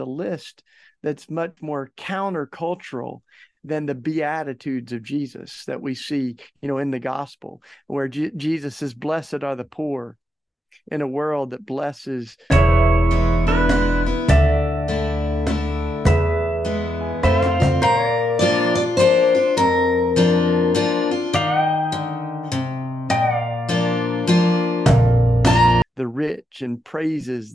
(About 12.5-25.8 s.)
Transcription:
12.51 14.11 E1 medium
12.51 13.65 E2 loud
12.51 13.44 E4 medium
12.51 14.25 G#4 medium
12.51 14.25 B4 medium
12.51 12.76 C#5 medium
12.51 13.47 C#5 medium
12.51 14.27 E5 medium
12.51 14.25 E5 medium
12.51 cajon bass loud
12.76 14.26 B4 medium
13.11 13.45 E3 medium
13.11 13.46 G#3 medium
13.11 13.46 B3 soft
13.11 13.45 E4 medium
13.11 cajon slap soft
13.47 13.69 B3 soft
13.47 14.02 D4 medium
13.47 13.68 E4 medium
13.47 14.02 B4 medium
13.69 14.04 E3 medium
13.69 14.04 G#3 medium
13.69 14.05 B3 medium
13.69 14.05 E4 medium
13.69 cajon slap medium
14.06 14.28 B3 soft
14.06 14.28 E4 medium
14.28 15.87 D2 medium
14.28 14.87 D3 medium
14.28 16.02 A4 medium
14.28 16.02 D5 medium
14.28 16.04 D5 medium
14.28 16.02 E5 medium
14.28 16.04 E5 medium
14.28 cajon bass loud
14.88 15.44 D3 soft
14.88 15.45 A3 medium
14.88 15.45 D4 medium
14.88 15.45 E4 medium
14.88 cajon slap soft
15.47 16.03 D3 medium
15.47 16.03 A3 medium
15.47 16.04 D4 medium
15.47 16.04 E4 medium
15.47 cajon slap medium
16.05 17.11 E2 medium
16.05 17.19 E2 medium
16.05 17.21 G#4 medium
16.05 17.21 B4 medium
16.05 17.22 B4 medium
16.05 17.21 E5 medium
16.05 17.23 E5 medium
16.05 cajon bass medium
16.65 17.21 E3 medium
16.65 17.21 G#3 medium
16.65 17.21 B3 medium
16.65 17.22 E4 medium
16.65 cajon slap soft
17.01 17.22 G#5 medium
17.23 17.76 F2 medium
17.23 17.58 D#3 medium
17.23 17.58 A3 medium
17.23 17.58 C4 medium
17.23 17.59 F4 medium
17.23 17.82 A4 medium
17.23 17.39 B4 medium
17.23 17.82 C5 medium
17.23 17.40 E5 medium
17.23 17.56 F5 medium
17.23 cajon slap medium
17.39 17.81 C5 medium
17.39 17.82 F5 medium
17.39 cajon slap medium
17.59 17.82 C4 soft
17.59 17.81 F4 medium
17.59 17.80 D5 medium
17.59 cajon bass medium
17.82 18.95 A#2 loud
17.82 18.39 A#4 medium
17.82 18.07 C5 medium
17.82 21.31 F5 medium
18.07 21.31 D5 medium
18.39 18.75 F3 medium
18.39 18.75 A#3 medium
18.39 18.76 D4 medium
18.39 18.76 F4 loud
18.39 18.74 D5 loud
18.75 18.99 D4 medium
18.75 18.98 F4 medium
18.75 18.82 D5 loud
18.97 19.34 F3 medium
18.97 19.34 A#3 medium
18.97 19.34 D4 loud
18.97 19.56 C5 loud
19.01 19.34 F4 loud
19.35 19.58 D4 soft
19.35 19.57 F4 medium
19.57 20.71 F2 loud
19.57 20.71 A#4 medium
20.16 20.73 F3 medium
20.16 20.73 A#3 medium
20.16 20.74 D4 loud
20.16 20.74 F4 medium
20.75 21.09 F3 medium
20.75 21.10 A#3 medium
20.75 21.10 D4 loud
20.75 21.10 F4 medium
21.11 21.34 D4 soft
21.11 21.33 F4 medium
21.33 22.47 D#3 loud
21.33 21.54 D5 medium
21.33 21.60 F5 medium
21.54 23.08 D#5 medium
21.60 23.09 G5 medium
21.92 22.49 D3 medium
22.52 23.08 C3 medium
23.10 24.23 A#2 loud
23.10 23.30 D#5 medium
23.10 23.36 G5 medium
23.30 25.82 D5 medium
23.36 25.82 F5 medium
23.69 24.25 F3 medium
23.69 24.25 A#3 medium
23.69 24.26 D4 medium
23.69 24.26 F4 medium
24.27 24.84 F3 loud
24.27 24.84 A#3 medium
24.27 24.84 D4 medium
24.27 24.85 F4 loud
24.86 25.82 A#1 loud
24.86 25.82 F2 loud
24.86 25.82 A#4 medium
24.86 25.82 D5 medium
24.86 25.82 F5 medium
24.86 cajon bass loud
25.45 25.82 F3 medium
25.45 25.82 A#3 medium
25.45 25.82 D4 medium
25.45 25.82 F4 medium
25.45 25.82 A#5 loud
25.45 cajon slap loud

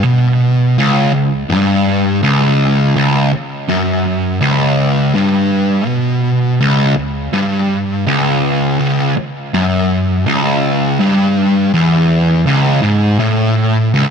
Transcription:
0.04 0.76 B2 loud
0.78 1.12 C#2 loud
1.13 1.42 C#2 medium
1.50 2.21 G2 loud
2.23 2.94 C#2 loud
2.96 3.31 C#2 loud
3.33 muted distorted electric guitar stroke medium
3.69 4.40 F#2 loud
4.41 5.13 C#2 loud
5.15 5.86 G2 loud
5.86 6.58 B2 loud
6.61 6.96 C#2 loud
6.97 7.26 C#2 medium
7.33 8.05 G2 loud
8.07 8.78 C#2 medium
8.80 9.15 C#2 loud
9.17 muted distorted electric guitar stroke medium
9.54 10.26 F#2 loud
10.26 10.98 C#2 loud
11.00 11.72 G2 loud
11.74 12.45 E2 loud
12.47 12.82 C#2 loud
12.83 13.18 G#2 loud
13.20 13.92 A2 loud
13.94 14.10 C#2 loud

